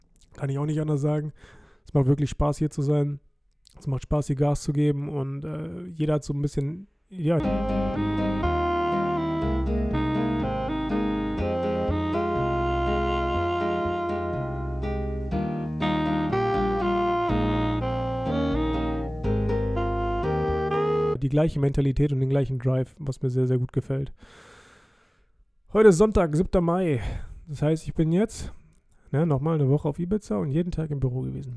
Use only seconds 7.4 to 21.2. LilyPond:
<<
  \new Staff \with { instrumentName = "Tenor saxophone" } { \time 4/4 \key f \minor \tempo 4 = 122 c'4 ees'4 f'4. e'8~ | e'8 r8 dis'4 c'8 dis'8 dis'4 | c'4 ees'8 f'2~ f'8~ | f'2. r4 |
r4 ees'4 g'4 f'4 | ees'4 c'4 des'8 ees'4 r8 | r4 f'4 g'4 aes'4 | }
  \new Staff \with { instrumentName = "Nylon-string guitar" } { \time 4/4 \key f \minor << { <g c' ees'>8 <g c' ees'>4 <g c' ees'>4. <g c' ees'>4 | <gis bes e'>8 <gis bes e'>4 <gis bes e'>4. <gis bes>4 | <aes ees' g'>8 <aes ees' g'>4 <aes ees' g'>4. <aes ees' g'>4~ | <aes ees' g'>8 <aes ees' g'>4 <aes ees' g'>4. <aes ees' g'>4 |
<g d' f'>8 r8 <g d' f'>8 <g d' f'>4 <g d' f'>8 <g d' f'>8 r8 | <aes f'>2 <bes des' g'>4 <bes des' g'>8 r8 | <c' g' bes'>8 <c' g' bes'>4. <c' g' bes'>8 r8 <c' bes'>4 | } \\ { aes,2 ees2 | c2 c2 | f2 c2 | f2 c2 |
ees2 bes,2 | bes,2 ees2 | aes2 ees2 | } >> }
  \new Staff \with { instrumentName = "Upright bass" } { \clef bass \time 4/4 \key f \minor aes,,4 aes,,4 ees,2 | c,4 c,4 gis,,2 | f,4 f,4 c,2 | f,4 f,4 c,2 |
ees,2 bes,,8 bes,,4. | bes,,2 ees,8 bes,,4. | aes,,2 ees,8 ees,4. | }
>>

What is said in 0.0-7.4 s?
Kann ich auch nicht anders sagen. Es macht wirklich Spaß, hier zu sein. Es macht Spaß, hier Gas zu geben und äh, jeder hat so ein bisschen, ja,